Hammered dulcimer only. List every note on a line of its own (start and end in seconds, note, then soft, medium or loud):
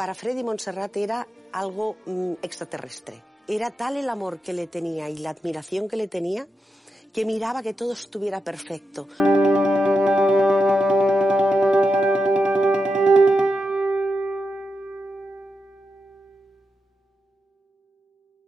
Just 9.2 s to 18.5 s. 9.25 9.34 G4 soft
9.35 9.44 G4 soft
9.45 9.55 G4 soft
9.55 9.64 G4 soft
9.65 9.75 G4 medium
9.75 9.85 G4 soft
9.85 9.95 G4 soft
9.96 10.06 G4 soft
10.06 10.17 G4 medium
10.18 10.28 G4 soft
10.29 10.39 G4 soft
10.39 10.49 G4 soft
10.50 10.60 G4 soft
10.60 10.69 G4 soft
10.69 10.80 G4 soft
10.81 10.89 G4 soft
10.90 11.00 G4 soft
11.00 11.08 G4 soft
11.09 11.20 G4 soft
11.21 11.29 G4 soft
11.30 11.39 G4 medium
11.39 11.51 G4 soft
11.51 11.62 G4 medium
11.62 11.73 G4 soft
11.73 11.83 G4 soft
11.83 11.93 G4 soft
11.94 12.02 G4 soft
12.03 12.15 G4 soft
12.15 12.25 G4 soft
12.25 12.35 G4 soft
12.36 12.45 G4 soft
12.45 12.55 G4 soft
12.55 12.63 G4 soft
12.63 12.74 G4 soft
12.74 12.85 G4 medium
12.85 12.94 G4 soft
12.95 13.06 G4 soft
13.06 13.16 G4 soft
13.16 13.27 G4 medium
13.27 13.38 G4 soft
13.39 16.53 G4 medium